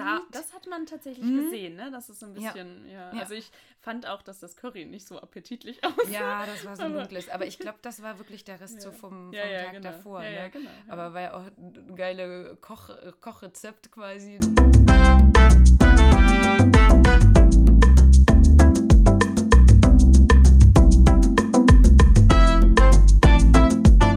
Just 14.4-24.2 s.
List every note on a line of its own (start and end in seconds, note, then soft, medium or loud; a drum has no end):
14.42 high conga medium
14.42 shaker medium
14.57 14.84 C2 medium
14.57 14.86 G3 loud
14.57 14.86 B3 medium
14.57 14.86 C4 medium
14.57 14.86 E4 loud
14.57 cross-stick medium
14.57 shaker medium
14.73 mid tom medium
14.73 high conga medium
14.73 shaker medium
14.88 15.29 C2 loud
14.88 15.45 G3 medium
14.88 15.13 C4 loud
14.88 15.45 C4 medium
14.88 15.45 E4 loud
14.88 15.13 C5 loud
14.88 kick loud
14.88 shaker medium
15.05 shaker medium
15.19 high conga medium
15.35 15.75 B1 medium
15.35 15.47 A3 medium
15.35 15.47 A4 medium
15.35 cross-stick loud
15.35 shaker soft
15.50 low conga medium
15.50 shaker medium
15.66 shaker soft
15.80 16.22 C2 medium
15.80 15.96 G3 medium
15.80 15.94 B3 medium
15.80 15.96 B3 medium
15.80 15.96 C4 medium
15.80 15.96 E4 medium
15.80 15.94 B4 loud
15.80 kick medium
15.80 high conga medium
15.80 low conga medium
15.80 shaker medium
15.97 16.09 A3 medium
15.97 16.09 A4 medium
15.97 shaker medium
16.12 16.27 G3 medium
16.12 16.56 G3 loud
16.12 16.27 B3 medium
16.12 16.27 C4 medium
16.12 16.27 E4 loud
16.12 16.56 G4 loud
16.12 kick medium
16.12 low conga medium
16.12 shaker medium
16.28 high conga medium
16.28 shaker medium
16.43 high conga medium
16.43 shaker medium
16.59 16.73 G3 medium
16.59 16.73 B3 medium
16.59 16.73 C4 medium
16.59 16.73 E4 medium
16.59 mid tom medium
16.59 shaker medium
16.74 16.87 A3 medium
16.74 16.87 A4 loud
16.74 kick loud
16.74 cross-stick loud
16.74 shaker medium
16.89 17.17 B1 medium
16.89 17.04 G3 medium
16.89 17.04 B3 medium
16.89 17.04 C4 medium
16.89 17.04 E4 medium
16.89 high conga medium
16.89 shaker medium
17.04 17.15 B3 medium
17.04 17.15 B4 loud
17.04 kick medium
17.04 cross-stick medium
17.04 shaker medium
17.21 17.34 G1 medium
17.21 mid tom medium
17.21 high conga medium
17.21 shaker medium
17.35 17.84 A1 loud
17.35 17.93 G3 medium
17.35 17.93 A3 medium
17.35 17.93 C4 medium
17.35 17.93 E4 loud
17.35 kick loud
17.35 shaker medium
17.52 shaker medium
17.67 high conga medium
17.82 18.22 C2 medium
17.82 cross-stick loud
17.82 shaker medium
17.97 low conga medium
17.97 shaker medium
18.13 shaker soft
18.28 18.69 D2 loud
18.28 18.43 G3 medium
18.28 18.43 A3 medium
18.28 18.44 C4 medium
18.28 18.44 E4 medium
18.28 kick loud
18.28 cross-stick medium
18.28 high conga medium
18.28 low conga medium
18.28 shaker medium
18.44 shaker medium
18.59 18.74 G3 medium
18.59 18.74 A3 medium
18.59 18.74 C4 medium
18.59 18.75 E4 loud
18.59 low conga medium
18.59 shaker medium
18.75 high conga medium
18.75 shaker soft
18.90 kick medium
18.90 high conga medium
18.90 shaker medium
19.06 19.20 G3 medium
19.06 19.20 A3 medium
19.06 19.20 C4 medium
19.06 19.20 E4 medium
19.06 mid tom medium
19.06 shaker medium
19.21 cross-stick medium
19.21 shaker medium
19.37 high conga medium
19.37 shaker medium
19.52 19.79 B1 medium
19.52 cross-stick medium
19.52 shaker medium
19.68 mid tom medium
19.68 high conga medium
19.68 shaker medium
19.83 20.24 C2 loud
19.83 20.40 G3 medium
19.83 20.40 B3 medium
19.83 20.40 C4 medium
19.83 20.40 E4 loud
19.83 kick loud
19.83 shaker medium
19.99 shaker medium
20.14 high conga medium
20.14 shaker medium
20.30 20.70 C2 medium
20.30 cross-stick loud
20.30 shaker medium
20.45 low conga medium
20.45 shaker medium
20.61 mid tom medium
20.61 shaker soft
20.76 21.17 B1 loud
20.76 20.91 G3 medium
20.76 20.91 B3 medium
20.76 20.91 C4 medium
20.76 20.91 E4 medium
20.76 kick loud
20.76 high conga medium
20.76 low conga medium
20.76 shaker medium
20.92 shaker medium
21.07 21.22 G3 medium
21.07 21.22 B3 medium
21.07 21.22 C4 medium
21.07 21.22 E4 loud
21.07 kick medium
21.07 low conga medium
21.07 shaker medium
21.23 high conga medium
21.23 shaker medium
21.38 cross-stick medium
21.38 high conga medium
21.38 shaker medium
21.54 21.68 G3 medium
21.54 21.68 B3 medium
21.54 21.68 C4 medium
21.54 21.68 E4 medium
21.54 shaker medium
21.68 kick loud
21.68 cross-stick medium
21.68 shaker medium
21.84 22.12 C2 medium
21.84 high conga medium
21.84 shaker medium
21.99 kick medium
21.99 cross-stick medium
21.99 shaker medium
22.16 22.28 E1 medium
22.16 mid tom medium
22.16 high conga medium
22.16 shaker medium
22.30 22.71 F1 loud
22.30 22.88 F3 loud
22.30 22.88 A3 medium
22.30 22.88 C4 medium
22.30 22.55 E4 loud
22.30 22.88 E4 loud
22.30 22.55 E5 loud
22.30 kick loud
22.30 shaker medium
22.47 shaker medium
22.62 high conga medium
22.77 23.17 G1 medium
22.77 22.90 C4 medium
22.77 22.90 C5 medium
22.77 cross-stick loud
22.77 shaker medium
22.92 low conga medium
22.92 shaker medium
23.08 shaker soft
23.23 23.64 A1 loud
23.23 23.38 F3 medium
23.23 23.38 A3 medium
23.23 23.38 C4 medium
23.23 23.36 D4 medium
23.23 23.39 E4 medium
23.23 23.36 D5 loud
23.23 kick loud
23.23 cross-stick medium
23.23 high conga medium
23.23 low conga medium
23.23 shaker medium
23.39 shaker medium
23.54 23.69 F3 medium
23.54 23.69 A3 medium
23.54 23.69 C4 medium
23.54 23.67 E4 medium
23.54 23.70 E4 loud
23.54 23.67 E5 loud
23.54 low conga medium
23.54 shaker medium
23.70 high conga medium
23.70 shaker medium
23.85 kick loud
23.85 high conga medium
23.85 shaker medium
24.01 24.15 F3 medium
24.01 24.15 A3 medium
24.01 24.15 C4 medium
24.01 24.10 D4 medium
24.01 24.15 E4 medium
24.01 24.10 D5 medium
24.01 mid tom medium
24.01 shaker medium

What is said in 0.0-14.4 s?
Sa das hat man tatsächlich Mhm. gesehen, ne? Das ist so ein bisschen, ja. Ja. Also ich fand auch, dass das Curry nicht so appetitlich aussah. Ja, das war so ein dunkles. Aber ich glaube, das war wirklich der Rest Ja. so vom, vom Tag genau. davor. Ne? genau. Aber war ja auch ein geile Koch, Kochrezept quasi.